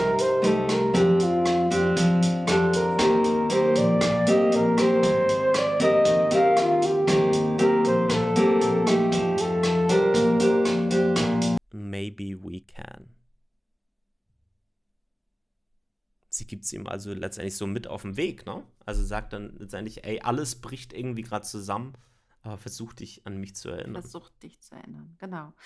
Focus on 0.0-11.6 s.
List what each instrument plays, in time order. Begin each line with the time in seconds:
Already playing: upright bass C2, nylon-string guitar C3 D#4 G4, flugelhorn A#4
0.18 flugelhorn C5, closed hi-hat
0.42 upright bass C2, nylon-string guitar A3 D#4 G4, closed hi-hat
0.46 flugelhorn A4
0.69 flugelhorn A#4, kick, cross-stick, closed hi-hat
0.93 upright bass F2, nylon-string guitar F3 C4 D4 G4, flugelhorn G4, kick, closed hi-hat
1.20 flugelhorn F4, closed hi-hat
1.45 cross-stick, closed hi-hat
1.70 upright bass F2, nylon-string guitar C4 D4 G4, kick, closed hi-hat
1.97 upright bass F2, nylon-string guitar F3, kick, closed hi-hat
2.22 closed hi-hat
2.47 upright bass F2, nylon-string guitar C4 D4 G4, flugelhorn A4, cross-stick, closed hi-hat
2.73 flugelhorn A#4, kick, closed hi-hat
2.98 upright bass D#2, nylon-string guitar D#3 A#3 C4 G4, kick, cross-stick, closed hi-hat
3.24 closed hi-hat
3.49 nylon-string guitar A#3 C4 G4, flugelhorn C5, closed hi-hat
3.75 upright bass A#1, flugelhorn D5, kick, closed hi-hat
4.01 upright bass A#1, nylon-string guitar A#2, kick, cross-stick, closed hi-hat
4.27 nylon-string guitar A#3 C4 G4, flugelhorn D#5, closed hi-hat
4.52 upright bass A#1, flugelhorn A#4, closed hi-hat
4.77 nylon-string guitar C4 G4 A#4, flugelhorn C5, kick, cross-stick, closed hi-hat
5.03 upright bass G#1, nylon-string guitar G#3, kick, closed hi-hat
5.29 closed hi-hat
5.54 flugelhorn D5, cross-stick, closed hi-hat
5.80 upright bass D#2, nylon-string guitar C4 G4 A#4, flugelhorn D#5, kick, closed hi-hat
6.05 upright bass D#2, nylon-string guitar D#3, kick, closed hi-hat
6.31 nylon-string guitar C4 G4 A#4, flugelhorn F5, closed hi-hat
6.57 upright bass D#2, flugelhorn F4, cross-stick, closed hi-hat
6.82 flugelhorn G4, kick, closed hi-hat
7.07 upright bass D#2, nylon-string guitar D#3 A#3 C4 G4, kick, cross-stick, closed hi-hat
7.33 closed hi-hat
7.58 nylon-string guitar A#3 C4 G4, flugelhorn A#4, closed hi-hat
7.84 upright bass A#1, flugelhorn C5, kick, closed hi-hat
8.09 upright bass A#1, nylon-string guitar A#2, flugelhorn A4, kick, cross-stick, closed hi-hat
8.36 nylon-string guitar A#3 C4 G4, closed hi-hat
8.61 upright bass A#1, closed hi-hat
8.86 nylon-string guitar A3 D#4 G4, flugelhorn G4, kick, cross-stick, closed hi-hat
9.12 upright bass F2, nylon-string guitar F3, kick, closed hi-hat
9.38 flugelhorn A4, closed hi-hat
9.63 cross-stick, closed hi-hat
9.89 upright bass C2, nylon-string guitar D4 G4 C5, flugelhorn A#4, kick, closed hi-hat
10.14 upright bass A#1, nylon-string guitar A#3, kick, closed hi-hat
10.40 nylon-string guitar D4 G4 C5, closed hi-hat
10.65 upright bass F2, cross-stick, closed hi-hat
10.90 nylon-string guitar D4 G4 C5, kick, closed hi-hat
11.16 upright bass A#1, nylon-string guitar A#2, kick, cross-stick, closed hi-hat
11.42 closed hi-hat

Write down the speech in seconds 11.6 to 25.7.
Maybe we can. Sie gibt es ihm also letztendlich so mit auf den Weg, ne? Also sagt dann letztendlich, ey, alles bricht irgendwie gerade zusammen, aber versuch dich an mich zu erinnern. Versuch dich zu erinnern, genau.